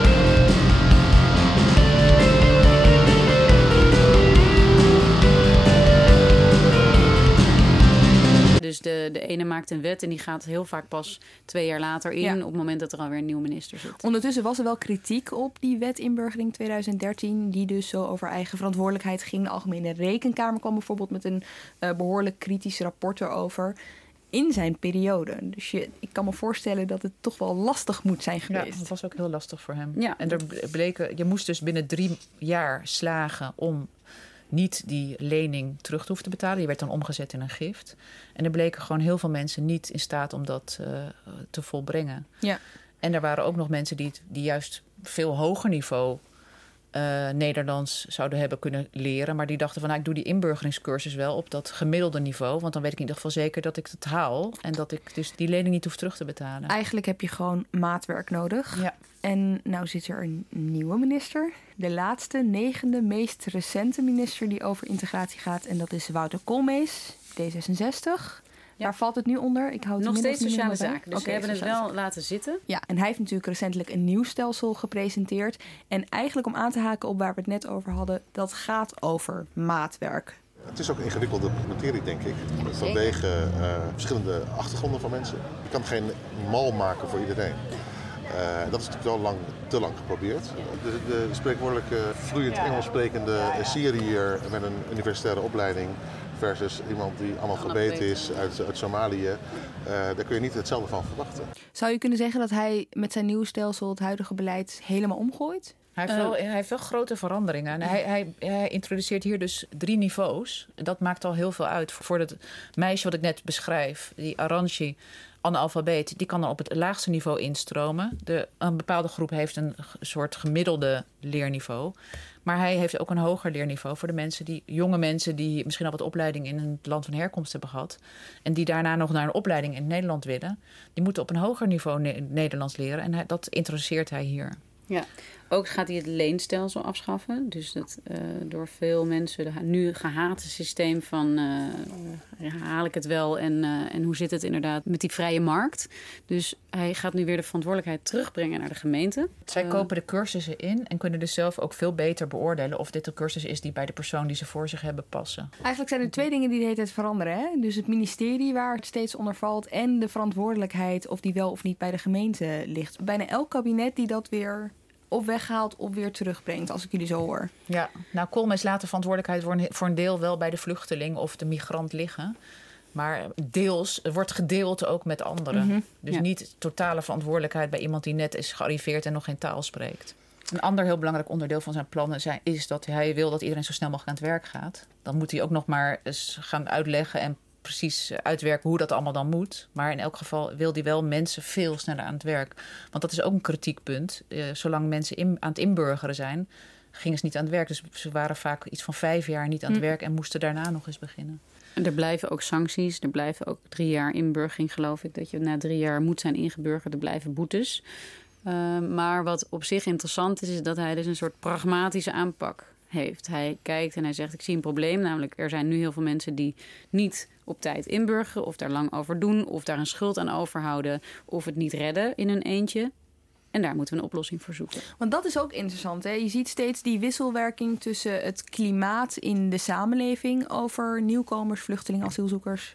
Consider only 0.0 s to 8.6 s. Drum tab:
HH |o-o-o-o-o-o-----|o-o-o-o-o-o-o-o-|o-o-o-o-o-o-o-o-|o-o-o-o-o-o-o-o-|
SD |----o-------o-oo|----o-------o---|----o-------o---|----o-------o---|
BD |o--o--o-o-o-----|o--o--o-o-o-----|o--o--o-o-o-----|o--o--o-o-o-----|

HH |o-o-o-o---------|
SD |----o---oooooooo|
BD |o--o--o-o-------|